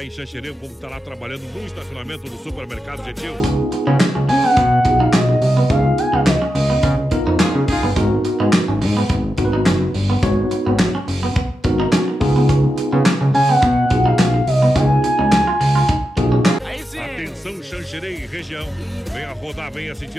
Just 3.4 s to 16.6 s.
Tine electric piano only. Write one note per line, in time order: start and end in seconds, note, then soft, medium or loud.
3.40 4.06 B3 medium
3.40 4.06 D#4 medium
3.40 4.06 F4 medium
3.40 4.07 G#4 loud
4.85 5.36 B3 medium
4.85 5.36 D#4 medium
4.85 5.36 F4 medium
4.85 5.36 G#4 medium
5.70 6.38 B3 medium
5.70 6.39 D#4 medium
5.70 6.39 F4 medium
5.70 6.39 G#4 medium
7.11 7.63 B3 medium
7.11 7.63 D#4 medium
7.11 7.63 F4 medium
7.11 7.63 A#4 loud
7.96 8.65 B3 medium
7.96 8.65 D#4 medium
7.96 8.65 F#4 medium
7.96 8.65 A#4 loud
9.38 9.89 B3 medium
9.38 9.89 D#4 medium
9.38 9.89 F#4 medium
9.38 9.45 A#4 medium
9.45 9.93 B4 medium
10.22 10.91 B3 medium
10.22 10.91 D#4 medium
10.22 10.91 F#4 medium
10.22 10.92 C#5 medium
11.64 12.15 B3 medium
11.64 12.16 D#4 medium
11.64 12.16 F#4 medium
11.64 12.16 A#4 loud
12.21 13.12 B3 loud
12.21 13.12 D#4 medium
12.21 13.12 F4 medium
12.21 13.12 G#4 loud
13.90 14.42 B3 medium
13.90 14.42 D#4 medium
13.90 14.42 F4 medium
13.90 14.42 G#4 medium
14.75 15.44 B3 medium
14.75 15.44 D#4 medium
14.75 15.44 F4 medium
14.75 15.44 G#4 medium
16.17 16.59 B3 medium
16.17 16.59 D#4 medium
16.17 16.59 F4 medium
16.17 16.59 G#4 loud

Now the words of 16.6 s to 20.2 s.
Aí sim. Atenção, Xanxerê e região. Venha rodar, venha sentir